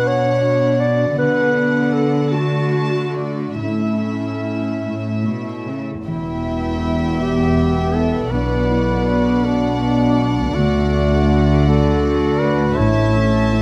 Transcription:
Already playing: cello section B2, harp B2 B3 D4 F#4 B4, viola section D4, violin section F#5
0.06 clarinet C#5, harp F#5
0.42 harp F#4
0.79 harp D4, clarinet D5
1.16 harp D3, cello section D3, viola section B3 D4, clarinet B4, violin section F#5
1.54 harp D4
1.93 harp F#4, clarinet A4
2.32 viola section A3 F#4, clarinet F#4, harp D5, violin section A5
2.73 harp F#4, violin section A5
3.15 harp D4, violin section D5
3.58 harp A2, cello section A2, viola section A3 E4, clarinet C#4, violin section E5
4.01 harp C#4
4.43 harp E4
4.84 cello section A2, harp C#5
5.25 cello section B2, harp E4
5.66 cello section C#3, harp C#4
6.06 double bass section E1, cello section E2, harp E3, viola section B3, duduk E4, violin section E5 G5
6.45 harp E4
6.83 harp G4
7.20 clarinet B3, duduk G4, harp E5
7.58 harp G4
7.95 harp E4, duduk A4
8.31 double bass section B1, cello section B2, harp B2, clarinet D4, duduk B4, violin section D5 F#5
8.70 harp B3, clarinet E4
9.08 harp D4, clarinet D4
9.45 clarinet B3, duduk D4, harp B4
9.81 harp D4
10.19 harp B3
10.55 double bass section D2, harp D3, cello section D3, viola section A3, clarinet A3, duduk F#4
10.93 harp D4
11.30 harp F#4
11.68 clarinet F#4, duduk A4, harp D5
12.05 harp F#4
12.40 harp D4, duduk B4
12.77 double bass section A1, cello section A2, harp A2, clarinet E4, duduk C#5, violin section E5 A5
13.16 harp A3, clarinet C#4
13.52 clarinet A3, harp E4

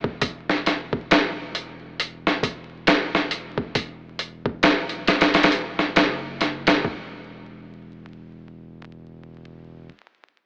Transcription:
Already playing: sub bass E1
0.04 kick
0.21 sub bass E1, kick, closed hi-hat
0.49 snare
0.66 snare, closed hi-hat
0.93 kick
1.11 snare, closed hi-hat
1.55 closed hi-hat
2.00 closed hi-hat
2.27 snare
2.43 kick, closed hi-hat
2.87 snare, closed hi-hat
3.15 snare
3.31 closed hi-hat
3.58 kick
3.75 sub bass E1, kick, closed hi-hat
4.19 closed hi-hat
4.46 kick
4.63 snare, closed hi-hat
4.89 closed hi-hat
5.07 snare, closed hi-hat
5.21 snare, closed hi-hat
5.34 snare, closed hi-hat
5.43 snare, closed hi-hat
5.52 closed hi-hat
5.79 snare
5.96 sub bass F#1, snare, closed hi-hat
6.41 snare, closed hi-hat
6.67 snare, closed hi-hat
6.85 sub bass E1, kick

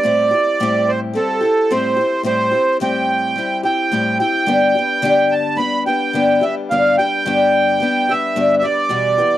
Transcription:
Already playing: accordion D5
0.03 steel-string acoustic guitar A2 G3 C4 E4 G4
0.31 steel-string acoustic guitar E4 G4
0.36 steel-string acoustic guitar C4
0.60 steel-string acoustic guitar A2 G3 C4 E4 G4
0.88 accordion C5
1.13 steel-string acoustic guitar G3 C4 E4 G4, accordion A4
1.41 steel-string acoustic guitar E4 G4
1.45 steel-string acoustic guitar C4
1.71 steel-string acoustic guitar A2 G3 C4 E4 G4, accordion C5
1.97 steel-string acoustic guitar E4 G4
2.01 steel-string acoustic guitar C4
2.23 steel-string acoustic guitar A2 G3 C4 E4 G4, accordion C5
2.52 steel-string acoustic guitar C4 E4 G4
2.80 steel-string acoustic guitar A2 G3 C4 E4 G4, accordion G5
3.36 steel-string acoustic guitar G3 C4 E4 G4
3.63 steel-string acoustic guitar C4 E4 G4, accordion G5
3.92 steel-string acoustic guitar A2 G3 C4 E4 G4
4.19 steel-string acoustic guitar E4 G4, accordion G5
4.24 steel-string acoustic guitar C4
4.46 steel-string acoustic guitar G2 D3 G3 B3 D4 G4
4.75 steel-string acoustic guitar G3 B3 D4 G4
5.02 steel-string acoustic guitar G2 D3 G3 B3 D4 G4
5.32 accordion A5
5.57 steel-string acoustic guitar G3 B3 D4, accordion B5
5.61 steel-string acoustic guitar G4
5.86 steel-string acoustic guitar G3 B3 D4 G4, accordion G5
6.13 steel-string acoustic guitar G2 D3 G3 B3 D4 G4
6.41 steel-string acoustic guitar G3 B3 D4 G4, accordion E5
6.70 steel-string acoustic guitar G2 D3 G3 B3 D4 G4, accordion F5
6.98 steel-string acoustic guitar B3 D4 G4, accordion G5
7.03 steel-string acoustic guitar G3
7.25 steel-string acoustic guitar G2 D3 G3 B3 D4 G4
7.80 steel-string acoustic guitar G3 B3 D4 G4
8.09 steel-string acoustic guitar G3 B3 D4 G4, accordion E5
8.36 steel-string acoustic guitar G2 D3 G3 B3 D4 G4
8.59 steel-string acoustic guitar D4 G4, accordion D5 E5
8.65 steel-string acoustic guitar G3 B3
8.89 steel-string acoustic guitar E2 B2 E3 G3 B3 G4
9.18 steel-string acoustic guitar E3 G3 B3 G4

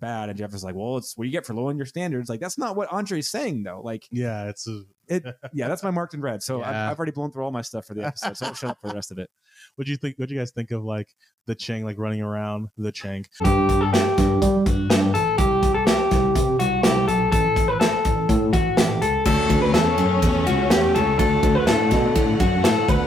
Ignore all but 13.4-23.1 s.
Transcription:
13.44 tine electric piano G2, clean electric guitar G4, kick, closed hi-hat
13.69 kick, closed hi-hat
13.81 clean electric guitar A4
13.93 clean electric guitar G4, snare, closed hi-hat
14.18 tine electric piano G2, kick, snare, closed hi-hat
14.42 tine electric piano G3, kick, closed hi-hat
14.66 tine electric piano G2, clean electric guitar F#4, kick, closed hi-hat
14.90 tine electric piano G2, clean electric guitar G4, snare, closed hi-hat
15.14 tine electric piano A1, clean electric guitar A4, closed hi-hat
15.38 tine electric piano C2, clean electric guitar G4, kick, closed hi-hat
15.63 kick, closed hi-hat
15.74 clean electric guitar A4
15.87 clean electric guitar G4, snare, closed hi-hat
16.11 tine electric piano C2, kick, snare, closed hi-hat
16.35 tine electric piano C3, kick, closed hi-hat
16.59 tine electric piano C2, clean electric guitar F#4, closed hi-hat
16.83 tine electric piano C2, clean electric guitar G4, snare, closed hi-hat
17.08 tine electric piano B1, clean electric guitar A4, closed hi-hat
17.32 tine electric piano A1, clean electric guitar A4, kick, closed hi-hat
17.56 kick, closed hi-hat
17.68 clean electric guitar B4
17.80 clean electric guitar A4, snare, closed hi-hat
18.05 tine electric piano A1, kick, closed hi-hat
18.29 tine electric piano A2, kick, closed hi-hat
18.53 tine electric piano A1, clean electric guitar F#4, kick, closed hi-hat
18.77 tine electric piano A1, clean electric guitar G4, snare, closed hi-hat
19.02 tine electric piano C#2, clean electric guitar A4, closed hi-hat
19.25 tine electric piano D2, string section B2 A3 C#4, clean electric guitar A4, kick, crash
19.50 tine electric piano D2, kick, ride
19.62 clean electric guitar B4
19.74 tine electric piano E2, clean electric guitar A4, snare, ride
19.98 tine electric piano F#2, ride
20.22 tine electric piano E2, kick, ride
20.47 tine electric piano C#2, clean electric guitar F#4, ride
20.70 tine electric piano E2, clean electric guitar G4, snare, ride
20.95 tine electric piano C#2, clean electric guitar A4, ride
21.18 tine electric piano D2, string section D3 F#5, clean electric guitar A4, kick, ride
21.43 tine electric piano D2, kick, ride
21.55 clean electric guitar B4
21.67 tine electric piano A2, clean electric guitar A4, snare, ride
21.91 tine electric piano B2, kick, snare, ride
22.16 tine electric piano A2, kick, ride
22.40 tine electric piano F#2, clean electric guitar F#4, kick, ride
22.64 tine electric piano A2, clean electric guitar A4, snare, ride
22.88 tine electric piano D2, string section D3 B3, clean electric guitar B4, kick, ride

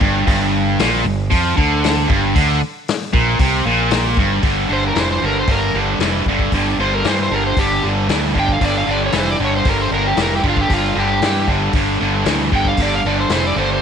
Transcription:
0.01 fingered electric bass G1, distorted electric guitar G2, kick
0.26 fingered electric bass G1, distorted electric guitar G2, kick, open hi-hat
0.79 fingered electric bass A#1, distorted electric guitar A#2, snare, open hi-hat
1.04 fingered electric bass G1, distorted electric guitar G2
1.30 fingered electric bass F2, distorted electric guitar F3, kick, open hi-hat
1.57 fingered electric bass D2, distorted electric guitar D3, kick
1.84 snare, open hi-hat
2.08 fingered electric bass G1, distorted electric guitar G2, kick
2.35 fingered electric bass D2, distorted electric guitar D3, kick, open hi-hat
2.88 snare, open hi-hat
3.13 fingered electric bass A#1, distorted electric guitar A#2, kick
3.39 fingered electric bass C2, distorted electric guitar C3, kick, open hi-hat
3.65 fingered electric bass A#1, distorted electric guitar A#2
3.91 snare, open hi-hat
4.16 fingered electric bass G1, distorted electric guitar G2, kick
4.42 fingered electric bass G1, distorted electric guitar G2 D3, kick, open hi-hat
4.68 fingered electric bass G1, distorted electric guitar G2 D3
4.73 electric slide guitar C5
4.87 electric slide guitar A#4
4.95 fingered electric bass F1, distorted electric guitar G2 E3, snare, open hi-hat
5.00 electric slide guitar C5
5.12 electric slide guitar C5
5.22 fingered electric bass G1, distorted electric guitar G2 D3, electric slide guitar A#4
5.39 electric slide guitar C5
5.47 fingered electric bass G1, distorted electric guitar G2 D3, electric slide guitar A#4, kick, open hi-hat
5.74 fingered electric bass G1, distorted electric guitar G2 D3
5.99 fingered electric bass F1, distorted electric guitar G2 E3, snare, open hi-hat
6.26 fingered electric bass G1, distorted electric guitar G2 D3, kick
6.39 kick
6.52 fingered electric bass G1, distorted electric guitar G2 D3, kick, open hi-hat
6.78 fingered electric bass G1, distorted electric guitar G2 D3, electric slide guitar C5
6.94 electric slide guitar A#4
7.04 distorted electric guitar G2 E3, fingered electric bass G2, electric slide guitar C5, snare, open hi-hat
7.23 electric slide guitar C5
7.30 fingered electric bass G1, distorted electric guitar G2 D3
7.34 electric slide guitar A#4
7.47 electric slide guitar C5
7.57 fingered electric bass G1, distorted electric guitar G2 D3, electric slide guitar G4, kick, open hi-hat
7.83 fingered electric bass G1, distorted electric guitar G2 D3
8.08 fingered electric bass D2, distorted electric guitar G2 E3, snare, open hi-hat
8.34 fingered electric bass G1, distorted electric guitar G2 D3, kick
8.39 electric slide guitar G5
8.48 electric slide guitar F5, kick
8.60 fingered electric bass G1, distorted electric guitar G2 D3, kick, open hi-hat
8.65 electric slide guitar D5
8.78 electric slide guitar F5
8.86 fingered electric bass G1, distorted electric guitar G2 D3
8.91 electric slide guitar D5
9.06 electric slide guitar C#5
9.12 fingered electric bass F1, distorted electric guitar G2 E3, snare, open hi-hat
9.19 electric slide guitar C5
9.30 electric slide guitar D5
9.39 fingered electric bass G1, distorted electric guitar G2 D3
9.44 electric slide guitar C#5
9.56 electric slide guitar C5
9.65 fingered electric bass G1, distorted electric guitar G2 D3, kick, open hi-hat
9.69 electric slide guitar A#4
9.81 electric slide guitar C5
9.91 fingered electric bass G1, distorted electric guitar G2 D3, electric slide guitar A#4
10.07 electric slide guitar G4
10.17 fingered electric bass F1, distorted electric guitar G2 E3, electric slide guitar A#4, snare, open hi-hat
10.36 electric slide guitar G4
10.44 fingered electric bass G1, distorted electric guitar G2 D3, kick
10.49 electric slide guitar F4
10.57 kick
10.61 electric slide guitar G4
10.69 fingered electric bass G1, distorted electric guitar G2 D3, kick, open hi-hat
10.73 electric slide guitar F4
10.95 fingered electric bass G1, distorted electric guitar G2 D3
11.00 electric slide guitar G4
11.22 fingered electric bass G2, distorted electric guitar G2 E3, snare, open hi-hat
11.47 fingered electric bass G1, distorted electric guitar G2 D3, kick
11.73 fingered electric bass G1, distorted electric guitar G2 D3, kick, open hi-hat
12.01 fingered electric bass G1, distorted electric guitar G2 D3
12.25 fingered electric bass D2, distorted electric guitar G2 E3, snare, open hi-hat
12.51 fingered electric bass G1, distorted electric guitar G2 D3, kick
12.55 electric slide guitar G5
12.65 electric slide guitar F5, kick
12.77 fingered electric bass G1, distorted electric guitar G2 D3, kick, open hi-hat
12.82 electric slide guitar D5
12.95 electric slide guitar F5
13.04 fingered electric bass G1, distorted electric guitar G2 D3, electric slide guitar D5
13.20 electric slide guitar C5
13.29 fingered electric bass F1, distorted electric guitar G2 E3, electric slide guitar C5, snare, open hi-hat
13.47 electric slide guitar D5
13.56 fingered electric bass G1, distorted electric guitar G2 D3, electric slide guitar C5
13.73 electric slide guitar C5

